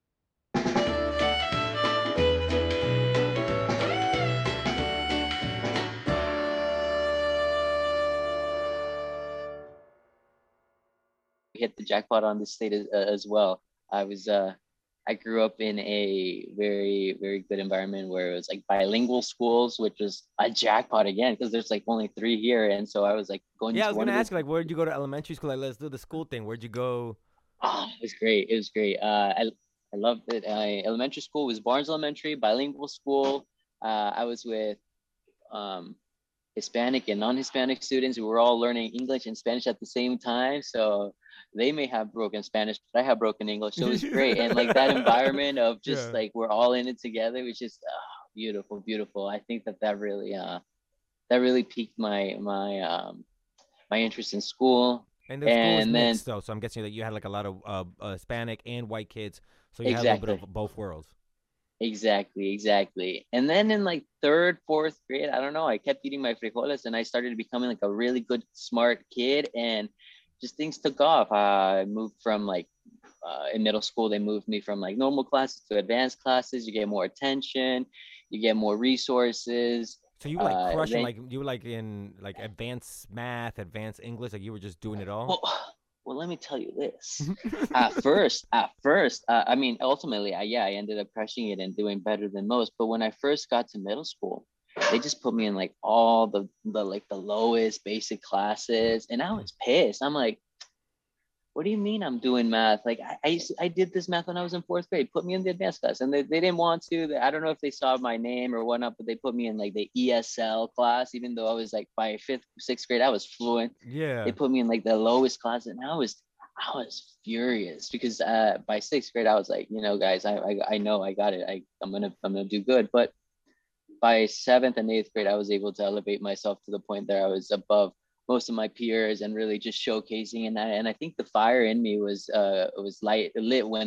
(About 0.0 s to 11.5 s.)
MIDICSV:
0, 0, Header, 1, 7, 480
1, 0, Start_track
1, 0, Key_signature, 2, "major"
1, 0, Tempo, 325203
1, 1272, Time_signature, 4, 2, 24, 8
1, 17045, End_track
2, 0, Start_track
2, 0, Title_t, "Fiddle"
2, 0, Program_c, 0, 110
2, 1108, Note_on_c, 0, 74, 90
2, 1551, Note_off_c, 0, 74, 0
2, 1623, Note_on_c, 0, 74, 91
2, 1801, Note_on_c, 0, 78, 95
2, 1823, Note_off_c, 0, 74, 0
2, 2098, Note_on_c, 0, 76, 101
2, 2120, Note_off_c, 0, 78, 0
2, 2562, Note_off_c, 0, 76, 0
2, 2575, Note_on_c, 0, 74, 92
2, 3173, Note_off_c, 0, 74, 0
2, 3202, Note_on_c, 0, 71, 97
2, 3487, Note_off_c, 0, 71, 0
2, 3536, Note_on_c, 0, 71, 80
2, 3673, Note_off_c, 0, 71, 0
2, 3682, Note_on_c, 0, 71, 89
2, 4946, Note_on_c, 0, 73, 78
2, 4968, Note_off_c, 0, 71, 0
2, 5430, Note_off_c, 0, 73, 0
2, 5437, Note_on_c, 0, 73, 75
2, 5605, Note_on_c, 0, 78, 81
2, 5627, Note_off_c, 0, 73, 0
2, 6094, Note_on_c, 0, 76, 91
2, 6116, Note_off_c, 0, 78, 0
2, 6571, Note_off_c, 0, 76, 0
2, 6578, Note_on_c, 0, 76, 83
2, 6876, Note_on_c, 0, 78, 79
2, 6898, Note_off_c, 0, 76, 0
2, 8486, Note_off_c, 0, 78, 0
2, 8958, Note_on_c, 0, 74, 93
2, 13911, Note_off_c, 0, 74, 0
2, 17045, End_track
3, 0, Start_track
3, 0, Title_t, "Upright piano"
3, 0, Program_c, 1, 0
3, 1259, Note_on_c, 1, 62, 61
3, 1262, Note_on_c, 1, 57, 62
3, 1268, Note_on_c, 1, 64, 54
3, 1276, Note_on_c, 1, 69, 68
3, 1542, Note_off_c, 1, 62, 0
3, 1543, Note_off_c, 1, 57, 0
3, 1546, Note_off_c, 1, 64, 0
3, 1550, Note_off_c, 1, 69, 0
3, 3017, Note_on_c, 1, 59, 56
3, 3020, Note_on_c, 1, 64, 50
3, 3022, Note_on_c, 1, 68, 60
3, 3025, Note_on_c, 1, 62, 60
3, 3180, Note_off_c, 1, 59, 0
3, 3182, Note_off_c, 1, 64, 0
3, 3183, Note_off_c, 1, 68, 0
3, 3184, Note_off_c, 1, 62, 0
3, 3676, Note_on_c, 1, 59, 57
3, 3686, Note_on_c, 1, 64, 55
3, 3690, Note_on_c, 1, 62, 54
3, 3690, Note_on_c, 1, 68, 68
3, 4407, Note_off_c, 1, 59, 0
3, 4411, Note_off_c, 1, 64, 0
3, 4413, Note_off_c, 1, 62, 0
3, 4413, Note_off_c, 1, 68, 0
3, 4959, Note_on_c, 1, 61, 67
3, 4959, Note_on_c, 1, 64, 67
3, 4961, Note_on_c, 1, 57, 67
3, 4966, Note_on_c, 1, 67, 73
3, 5114, Note_off_c, 1, 61, 0
3, 5114, Note_off_c, 1, 64, 0
3, 5115, Note_off_c, 1, 57, 0
3, 5117, Note_off_c, 1, 67, 0
3, 5604, Note_on_c, 1, 57, 68
3, 5612, Note_on_c, 1, 61, 59
3, 5613, Note_on_c, 1, 64, 66
3, 5615, Note_on_c, 1, 67, 78
3, 6330, Note_off_c, 1, 57, 0
3, 6334, Note_off_c, 1, 61, 0
3, 6335, Note_off_c, 1, 64, 0
3, 6336, Note_off_c, 1, 67, 0
3, 7052, Note_on_c, 1, 62, 51
3, 7060, Note_on_c, 1, 57, 57
3, 7060, Note_on_c, 1, 69, 60
3, 7064, Note_on_c, 1, 66, 50
3, 7324, Note_off_c, 1, 62, 0
3, 7328, Note_off_c, 1, 57, 0
3, 7328, Note_off_c, 1, 69, 0
3, 7330, Note_off_c, 1, 66, 0
3, 8294, Note_on_c, 1, 57, 63
3, 8299, Note_on_c, 1, 66, 49
3, 8301, Note_on_c, 1, 62, 51
3, 8310, Note_on_c, 1, 71, 66
3, 8459, Note_off_c, 1, 57, 0
3, 8462, Note_off_c, 1, 66, 0
3, 8463, Note_off_c, 1, 62, 0
3, 8467, Note_off_c, 1, 71, 0
3, 8955, Note_on_c, 1, 38, 74
3, 8955, Note_on_c, 1, 50, 64
3, 8970, Note_on_c, 1, 57, 59
3, 8982, Note_on_c, 1, 66, 64
3, 8998, Note_on_c, 1, 69, 78
3, 14188, Note_off_c, 1, 38, 0
3, 14188, Note_off_c, 1, 50, 0
3, 14203, Note_off_c, 1, 57, 0
3, 14214, Note_off_c, 1, 66, 0
3, 14230, Note_off_c, 1, 69, 0
3, 17045, End_track
4, 0, Start_track
4, 0, Title_t, "Steel-string acoustic guitar"
4, 0, Program_c, 2, 25
4, 1271, Note_on_c, 2, 50, 62
4, 1280, Note_on_c, 2, 62, 61
4, 1283, Note_on_c, 2, 57, 64
4, 1287, Note_on_c, 2, 64, 54
4, 1295, Note_on_c, 2, 69, 62
4, 1586, Note_off_c, 2, 50, 0
4, 1590, Note_off_c, 2, 62, 0
4, 1592, Note_off_c, 2, 57, 0
4, 1594, Note_off_c, 2, 64, 0
4, 1598, Note_off_c, 2, 69, 0
4, 1758, Note_on_c, 2, 50, 79
4, 1766, Note_on_c, 2, 57, 79
4, 1770, Note_on_c, 2, 62, 84
4, 1770, Note_on_c, 2, 64, 85
4, 1779, Note_on_c, 2, 69, 88
4, 1926, Note_off_c, 2, 50, 0
4, 1930, Note_off_c, 2, 57, 0
4, 1932, Note_off_c, 2, 62, 0
4, 1932, Note_off_c, 2, 64, 0
4, 1937, Note_off_c, 2, 69, 0
4, 2235, Note_on_c, 2, 50, 66
4, 2239, Note_on_c, 2, 57, 55
4, 2244, Note_on_c, 2, 62, 59
4, 2248, Note_on_c, 2, 64, 53
4, 2253, Note_on_c, 2, 69, 59
4, 2550, Note_off_c, 2, 50, 0
4, 2552, Note_off_c, 2, 57, 0
4, 2554, Note_off_c, 2, 62, 0
4, 2557, Note_off_c, 2, 64, 0
4, 2559, Note_off_c, 2, 69, 0
4, 2700, Note_on_c, 2, 50, 68
4, 2704, Note_on_c, 2, 57, 72
4, 2710, Note_on_c, 2, 69, 78
4, 2711, Note_on_c, 2, 62, 71
4, 2715, Note_on_c, 2, 64, 81
4, 2879, Note_off_c, 2, 50, 0
4, 2881, Note_off_c, 2, 57, 0
4, 2884, Note_off_c, 2, 62, 0
4, 2884, Note_off_c, 2, 69, 0
4, 2886, Note_off_c, 2, 64, 0
4, 3182, Note_on_c, 2, 52, 54
4, 3185, Note_on_c, 2, 59, 57
4, 3192, Note_on_c, 2, 62, 65
4, 3200, Note_on_c, 2, 68, 75
4, 3506, Note_off_c, 2, 52, 0
4, 3507, Note_off_c, 2, 59, 0
4, 3511, Note_off_c, 2, 62, 0
4, 3514, Note_off_c, 2, 68, 0
4, 3663, Note_on_c, 2, 52, 69
4, 3671, Note_on_c, 2, 59, 86
4, 3674, Note_on_c, 2, 62, 73
4, 3681, Note_on_c, 2, 68, 88
4, 3842, Note_off_c, 2, 52, 0
4, 3847, Note_off_c, 2, 59, 0
4, 3848, Note_off_c, 2, 62, 0
4, 3852, Note_off_c, 2, 68, 0
4, 4143, Note_on_c, 2, 52, 57
4, 4147, Note_on_c, 2, 59, 63
4, 4156, Note_on_c, 2, 62, 59
4, 4164, Note_on_c, 2, 68, 64
4, 4468, Note_off_c, 2, 52, 0
4, 4469, Note_off_c, 2, 59, 0
4, 4474, Note_off_c, 2, 62, 0
4, 4478, Note_off_c, 2, 68, 0
4, 4643, Note_on_c, 2, 59, 73
4, 4645, Note_on_c, 2, 52, 63
4, 4652, Note_on_c, 2, 62, 80
4, 4659, Note_on_c, 2, 68, 79
4, 4814, Note_off_c, 2, 59, 0
4, 4815, Note_off_c, 2, 52, 0
4, 4818, Note_off_c, 2, 62, 0
4, 4822, Note_off_c, 2, 68, 0
4, 5123, Note_on_c, 2, 52, 55
4, 5130, Note_on_c, 2, 61, 65
4, 5135, Note_on_c, 2, 55, 59
4, 5142, Note_on_c, 2, 69, 64
4, 5144, Note_on_c, 2, 64, 61
4, 5438, Note_off_c, 2, 52, 0
4, 5442, Note_off_c, 2, 61, 0
4, 5444, Note_off_c, 2, 55, 0
4, 5448, Note_off_c, 2, 69, 0
4, 5449, Note_off_c, 2, 64, 0
4, 5581, Note_on_c, 2, 52, 78
4, 5593, Note_on_c, 2, 55, 81
4, 5597, Note_on_c, 2, 61, 84
4, 5601, Note_on_c, 2, 64, 82
4, 5605, Note_on_c, 2, 69, 89
4, 5763, Note_off_c, 2, 52, 0
4, 5769, Note_off_c, 2, 55, 0
4, 5771, Note_off_c, 2, 61, 0
4, 5773, Note_off_c, 2, 64, 0
4, 5775, Note_off_c, 2, 69, 0
4, 6081, Note_on_c, 2, 52, 63
4, 6091, Note_on_c, 2, 55, 58
4, 6094, Note_on_c, 2, 61, 66
4, 6096, Note_on_c, 2, 64, 67
4, 6110, Note_on_c, 2, 69, 74
4, 6397, Note_off_c, 2, 52, 0
4, 6402, Note_off_c, 2, 55, 0
4, 6403, Note_off_c, 2, 61, 0
4, 6405, Note_off_c, 2, 64, 0
4, 6411, Note_off_c, 2, 69, 0
4, 6556, Note_on_c, 2, 52, 64
4, 6567, Note_on_c, 2, 55, 70
4, 6567, Note_on_c, 2, 61, 65
4, 6574, Note_on_c, 2, 64, 74
4, 6582, Note_on_c, 2, 69, 80
4, 6731, Note_off_c, 2, 52, 0
4, 6736, Note_off_c, 2, 55, 0
4, 6736, Note_off_c, 2, 61, 0
4, 6740, Note_off_c, 2, 64, 0
4, 6744, Note_off_c, 2, 69, 0
4, 7030, Note_on_c, 2, 50, 59
4, 7033, Note_on_c, 2, 54, 63
4, 7037, Note_on_c, 2, 57, 62
4, 7049, Note_on_c, 2, 62, 62
4, 7053, Note_on_c, 2, 66, 66
4, 7351, Note_off_c, 2, 50, 0
4, 7352, Note_off_c, 2, 54, 0
4, 7354, Note_off_c, 2, 57, 0
4, 7360, Note_off_c, 2, 62, 0
4, 7362, Note_off_c, 2, 66, 0
4, 7514, Note_on_c, 2, 54, 68
4, 7518, Note_on_c, 2, 50, 78
4, 7522, Note_on_c, 2, 57, 80
4, 7531, Note_on_c, 2, 66, 88
4, 7532, Note_on_c, 2, 62, 85
4, 7689, Note_off_c, 2, 54, 0
4, 7690, Note_off_c, 2, 50, 0
4, 7693, Note_off_c, 2, 57, 0
4, 7697, Note_off_c, 2, 66, 0
4, 7698, Note_off_c, 2, 62, 0
4, 7983, Note_on_c, 2, 50, 61
4, 7993, Note_on_c, 2, 54, 56
4, 7993, Note_on_c, 2, 57, 65
4, 8001, Note_on_c, 2, 62, 59
4, 8007, Note_on_c, 2, 66, 60
4, 8306, Note_off_c, 2, 50, 0
4, 8311, Note_off_c, 2, 54, 0
4, 8311, Note_off_c, 2, 57, 0
4, 8315, Note_off_c, 2, 62, 0
4, 8318, Note_off_c, 2, 66, 0
4, 8463, Note_on_c, 2, 50, 66
4, 8467, Note_on_c, 2, 57, 74
4, 8470, Note_on_c, 2, 54, 71
4, 8474, Note_on_c, 2, 62, 80
4, 8482, Note_on_c, 2, 66, 76
4, 8642, Note_off_c, 2, 50, 0
4, 8643, Note_off_c, 2, 57, 0
4, 8645, Note_off_c, 2, 54, 0
4, 8647, Note_off_c, 2, 62, 0
4, 8651, Note_off_c, 2, 66, 0
4, 8944, Note_on_c, 2, 50, 78
4, 8961, Note_on_c, 2, 54, 68
4, 8975, Note_on_c, 2, 57, 81
4, 8984, Note_on_c, 2, 62, 80
4, 8992, Note_on_c, 2, 66, 82
4, 14177, Note_off_c, 2, 50, 0
4, 14193, Note_off_c, 2, 54, 0
4, 14208, Note_off_c, 2, 57, 0
4, 14217, Note_off_c, 2, 62, 0
4, 14225, Note_off_c, 2, 66, 0
4, 17045, End_track
5, 0, Start_track
5, 0, Title_t, "Upright bass"
5, 0, Program_c, 3, 32
5, 1283, Note_on_c, 3, 38, 92
5, 2051, Note_off_c, 3, 38, 0
5, 2246, Note_on_c, 3, 33, 81
5, 3015, Note_off_c, 3, 33, 0
5, 3211, Note_on_c, 3, 40, 97
5, 3979, Note_off_c, 3, 40, 0
5, 4174, Note_on_c, 3, 35, 84
5, 4940, Note_off_c, 3, 35, 0
5, 5136, Note_on_c, 3, 33, 94
5, 5902, Note_off_c, 3, 33, 0
5, 6102, Note_on_c, 3, 35, 80
5, 6504, Note_off_c, 3, 35, 0
5, 6570, Note_on_c, 3, 37, 81
5, 6977, Note_off_c, 3, 37, 0
5, 7058, Note_on_c, 3, 38, 87
5, 7820, Note_off_c, 3, 38, 0
5, 8019, Note_on_c, 3, 33, 82
5, 8779, Note_off_c, 3, 33, 0
5, 8976, Note_on_c, 3, 38, 91
5, 14150, Note_off_c, 3, 38, 0
5, 17045, End_track
6, 0, Start_track
6, 0, Title_t, "Cymbal swell"
6, 9278, Note_on_c, 9, 59, 46
6, 12693, Note_off_c, 9, 59, 0
6, 17045, End_track
7, 0, Start_track
7, 0, Title_t, "Drums"
7, 803, Note_on_c, 9, 38, 72
7, 951, Note_off_c, 9, 38, 0
7, 962, Note_on_c, 9, 38, 78
7, 1110, Note_off_c, 9, 38, 0
7, 1112, Note_on_c, 9, 38, 89
7, 1260, Note_off_c, 9, 38, 0
7, 1278, Note_on_c, 9, 51, 56
7, 1281, Note_on_c, 9, 36, 33
7, 1425, Note_off_c, 9, 51, 0
7, 1429, Note_off_c, 9, 36, 0
7, 1756, Note_on_c, 9, 44, 54
7, 1756, Note_on_c, 9, 51, 66
7, 1903, Note_off_c, 9, 44, 0
7, 1903, Note_off_c, 9, 51, 0
7, 2065, Note_on_c, 9, 51, 46
7, 2213, Note_off_c, 9, 51, 0
7, 2246, Note_on_c, 9, 36, 34
7, 2247, Note_on_c, 9, 51, 66
7, 2394, Note_off_c, 9, 36, 0
7, 2394, Note_off_c, 9, 51, 0
7, 2726, Note_on_c, 9, 37, 53
7, 2726, Note_on_c, 9, 44, 58
7, 2726, Note_on_c, 9, 51, 66
7, 2874, Note_off_c, 9, 37, 0
7, 2874, Note_off_c, 9, 44, 0
7, 2874, Note_off_c, 9, 51, 0
7, 3036, Note_on_c, 9, 51, 47
7, 3184, Note_off_c, 9, 51, 0
7, 3210, Note_on_c, 9, 36, 33
7, 3215, Note_on_c, 9, 51, 54
7, 3358, Note_off_c, 9, 36, 0
7, 3363, Note_off_c, 9, 51, 0
7, 3693, Note_on_c, 9, 44, 49
7, 3693, Note_on_c, 9, 51, 64
7, 3840, Note_off_c, 9, 44, 0
7, 3840, Note_off_c, 9, 51, 0
7, 3991, Note_on_c, 9, 51, 77
7, 4138, Note_off_c, 9, 51, 0
7, 4169, Note_on_c, 9, 36, 34
7, 4317, Note_off_c, 9, 36, 0
7, 4640, Note_on_c, 9, 37, 67
7, 4640, Note_on_c, 9, 44, 58
7, 4640, Note_on_c, 9, 51, 66
7, 4788, Note_off_c, 9, 37, 0
7, 4788, Note_off_c, 9, 44, 0
7, 4788, Note_off_c, 9, 51, 0
7, 4956, Note_on_c, 9, 51, 53
7, 5103, Note_off_c, 9, 51, 0
7, 5134, Note_on_c, 9, 36, 28
7, 5134, Note_on_c, 9, 51, 54
7, 5281, Note_off_c, 9, 36, 0
7, 5281, Note_off_c, 9, 51, 0
7, 5437, Note_on_c, 9, 38, 61
7, 5585, Note_off_c, 9, 38, 0
7, 5618, Note_on_c, 9, 44, 46
7, 5618, Note_on_c, 9, 51, 70
7, 5766, Note_off_c, 9, 44, 0
7, 5766, Note_off_c, 9, 51, 0
7, 5928, Note_on_c, 9, 51, 54
7, 6076, Note_off_c, 9, 51, 0
7, 6100, Note_on_c, 9, 36, 32
7, 6101, Note_on_c, 9, 51, 64
7, 6247, Note_off_c, 9, 36, 0
7, 6249, Note_off_c, 9, 51, 0
7, 6574, Note_on_c, 9, 37, 59
7, 6574, Note_on_c, 9, 44, 56
7, 6574, Note_on_c, 9, 51, 63
7, 6721, Note_off_c, 9, 37, 0
7, 6721, Note_off_c, 9, 44, 0
7, 6721, Note_off_c, 9, 51, 0
7, 6869, Note_on_c, 9, 38, 61
7, 6869, Note_on_c, 9, 51, 51
7, 7017, Note_off_c, 9, 38, 0
7, 7017, Note_off_c, 9, 51, 0
7, 7054, Note_on_c, 9, 51, 55
7, 7055, Note_on_c, 9, 36, 35
7, 7202, Note_off_c, 9, 36, 0
7, 7202, Note_off_c, 9, 51, 0
7, 7531, Note_on_c, 9, 44, 48
7, 7531, Note_on_c, 9, 51, 58
7, 7679, Note_off_c, 9, 44, 0
7, 7679, Note_off_c, 9, 51, 0
7, 7834, Note_on_c, 9, 51, 68
7, 7981, Note_off_c, 9, 51, 0
7, 8014, Note_on_c, 9, 36, 33
7, 8162, Note_off_c, 9, 36, 0
7, 8316, Note_on_c, 9, 38, 34
7, 8464, Note_off_c, 9, 38, 0
7, 8495, Note_on_c, 9, 37, 66
7, 8495, Note_on_c, 9, 44, 67
7, 8495, Note_on_c, 9, 51, 73
7, 8643, Note_off_c, 9, 37, 0
7, 8643, Note_off_c, 9, 44, 0
7, 8643, Note_off_c, 9, 51, 0
7, 8975, Note_on_c, 9, 49, 54
7, 8976, Note_on_c, 9, 36, 55
7, 9122, Note_off_c, 9, 49, 0
7, 9123, Note_off_c, 9, 36, 0
7, 17045, End_track
0, 0, End_of_file